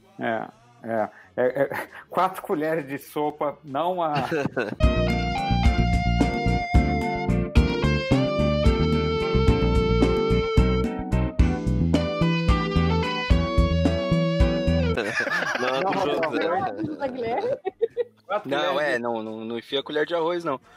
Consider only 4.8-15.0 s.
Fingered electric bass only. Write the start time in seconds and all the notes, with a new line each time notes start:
4.96 A#1
5.37 muted fingered electric bass stroke
5.50 A#1
5.78 A#1
6.05 A#1
6.32 muted fingered electric bass stroke
6.46 A#1
6.60 muted fingered electric bass stroke
6.75 D2
7.15 muted fingered electric bass stroke
7.28 A#1
7.57 D#2
7.70 muted fingered electric bass stroke
7.83 D2
8.11 C3
8.25 muted fingered electric bass stroke
8.39 D2
8.79 D#2
9.21 muted fingered electric bass stroke
9.34 C2
9.48 A#1
9.62 A#1
9.89 A#1
10.17 muted fingered electric bass stroke
10.30 A#1
10.57 B1
10.99 muted fingered electric bass stroke
11.12 B1
11.39 E2
11.66 B1
11.80 E2
12.21 E3
12.76 E2
13.30 E2
13.58 E2
13.70 E2
14.11 E3
14.67 E2